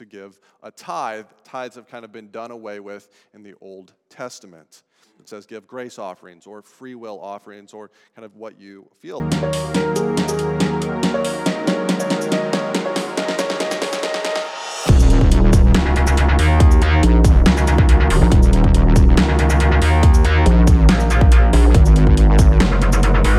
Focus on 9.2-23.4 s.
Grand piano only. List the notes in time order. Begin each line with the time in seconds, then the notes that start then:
9.43 C#5
9.74 A#4
9.96 G#4
10.28 G#4
10.60 G#4
11.14 C#5
11.46 D#5
11.67 C#5
12.00 C#5
12.32 D#5
12.53 C#5
12.86 C#5
13.17 D#5
13.39 C#5
13.60 D#5
13.82 C#5
14.03 D#5
14.25 D#5